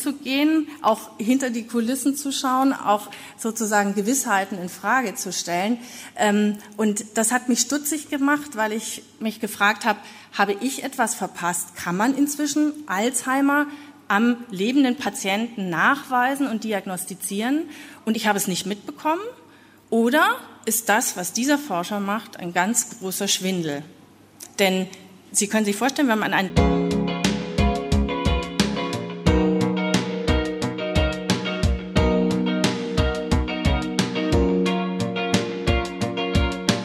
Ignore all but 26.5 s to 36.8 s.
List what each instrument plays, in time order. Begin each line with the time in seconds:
26.56 cello C#2, fm electric piano F3 C#4 G#4 B4, clean electric guitar C#4 F4 B4, kick, closed hi-hat
26.74 muted clean electric guitar stroke
26.91 cello C#2, muted clean electric guitar stroke, closed hi-hat
27.08 clean electric guitar C#4 F4 B4
27.24 cello C#2, muted clean electric guitar stroke, snare, closed hi-hat
27.42 muted clean electric guitar stroke
27.58 cello C#2, clean electric guitar C#4 F4 B4, kick, closed hi-hat
27.75 muted clean electric guitar stroke, closed hi-hat
27.92 cello C#2, muted clean electric guitar stroke, kick, closed hi-hat
28.09 clean electric guitar C#4 F4 B4
28.25 cello D#2, clean electric guitar C#4 F4 B4, kick, closed hi-hat
28.43 muted clean electric guitar stroke, closed hi-hat
28.59 cello C#2, muted clean electric guitar stroke, snare, closed hi-hat
28.77 clean electric guitar C#4 F4 B4
28.93 cello A#2, muted clean electric guitar stroke, closed hi-hat
29.10 muted clean electric guitar stroke
29.26 cello B2, fm electric piano F#3 D#4 A#4 B4, clean electric guitar D#4 F#4 A#4, kick, closed hi-hat
29.43 muted clean electric guitar stroke
29.60 cello B2, muted clean electric guitar stroke, closed hi-hat
29.77 clean electric guitar D#4 F#4 A#4
29.94 cello B2, snare, closed hi-hat
30.11 muted clean electric guitar stroke
30.28 cello B2, clean electric guitar D#4 F#4 A#4, kick, closed hi-hat
30.45 muted clean electric guitar stroke, closed hi-hat
30.62 cello B2, muted clean electric guitar stroke, closed hi-hat
30.78 clean electric guitar D#4 F#4 A#4
30.95 cello C#3, clean electric guitar D#4 F#4 A#4, kick, closed hi-hat
31.12 muted clean electric guitar stroke, closed hi-hat
31.29 cello B2, muted clean electric guitar stroke, snare, closed hi-hat
31.45 clean electric guitar D#4 F#4 A#4
31.62 cello A#2, muted clean electric guitar stroke, kick, closed hi-hat
31.79 muted clean electric guitar stroke
31.96 cello B2, fm electric piano F#3 B3 D#4 A#4, clean electric guitar D#4 F#4 A#4, kick, closed hi-hat
32.13 muted clean electric guitar stroke
32.30 cello B2, muted clean electric guitar stroke, closed hi-hat
32.46 clean electric guitar D#4 F#4 A#4
32.64 cello B2, muted clean electric guitar stroke, snare, closed hi-hat
32.80 muted clean electric guitar stroke
32.97 cello B2, clean electric guitar D#4 F#4 A#4, kick, closed hi-hat
33.14 muted clean electric guitar stroke, closed hi-hat
33.31 cello B2, muted clean electric guitar stroke, kick, closed hi-hat
33.48 clean electric guitar D#4 F#4 A#4
33.64 cello C#3, clean electric guitar D#4 F#4 A#4, kick, closed hi-hat
33.82 muted clean electric guitar stroke, closed hi-hat
33.98 cello B2, muted clean electric guitar stroke, snare, closed hi-hat
34.15 clean electric guitar D#4 F#4 A#4
34.32 cello A#2, fm electric piano F#3 C#4 F4 A#4, muted clean electric guitar stroke, kick, closed hi-hat
34.49 muted clean electric guitar stroke
34.66 clean electric guitar C#4 F4 A#4, closed hi-hat
34.83 muted clean electric guitar stroke
34.99 cello A#2, muted clean electric guitar stroke, closed hi-hat
35.16 clean electric guitar C#4 F4 A#4
35.33 cello A#2, muted clean electric guitar stroke, snare, closed hi-hat
35.50 muted clean electric guitar stroke
35.67 cello A#2, clean electric guitar C#4 F4 A#4, kick, closed hi-hat
35.84 muted clean electric guitar stroke, closed hi-hat
36.01 cello A#2, muted clean electric guitar stroke, closed hi-hat
36.17 clean electric guitar C#4 F4 A#4
36.34 cello A#2, clean electric guitar C#4 F4 A#4, kick, closed hi-hat
36.51 muted clean electric guitar stroke, closed hi-hat
36.68 cello A#2, muted clean electric guitar stroke, snare, closed hi-hat